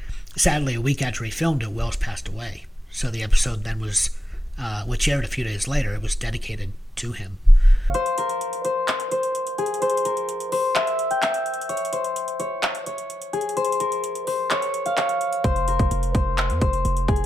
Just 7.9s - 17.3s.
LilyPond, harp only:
\new Staff \with { instrumentName = "Harp" } { \time 4/4 \key f \minor \tempo 4 = 128 c''8 bes'4 c''4 c''4 aes'8 | c''8 bes'4 c''8 e''8. g''16 e''4 | des''8 c''4 des''4 des''4 aes'8 | c''8 bes'4 c''8 des''8. f''16 des''4 |
c''8 bes'4 c''4 c''4 aes'8 | }